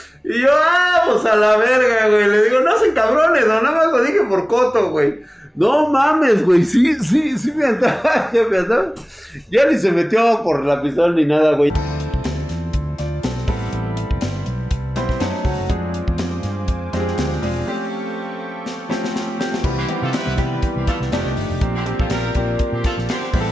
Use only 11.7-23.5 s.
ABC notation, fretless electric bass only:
X:1
M:4/4
L:1/16
Q:"Swing 16ths" 1/4=122
K:Am
V:1 name="Fretless electric bass" clef=bass
D,,3 C,, D,,2 E,,2 D,,2 D,,2 B,,,2 A,,,2 | A,,,3 F,,, G,,,2 B,,,2 C,,2 B,,,2 ^F,, z ^C,, ^F,,, | F,,3 E,, F,,2 G,,2 F,,2 F,,2 D,,2 E,,,2 | z16 |
C,,2 z C, z C,, C,2 z C,, z C,, F,,, C,, G,,, F,,, | _B,,,3 A,,, B,,,2 B,,,2 z _B,, z B,,, z2 A,,,2 |]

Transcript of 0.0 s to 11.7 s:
Y yo, vamos a la verga, güey. Le digo, no se cabrones, no, nada más lo dije por coto, güey. No mames, güey. Sí, sí, sí me andaba. Ya me andaba. Ya ni se metió por la pistola ni nada, güey.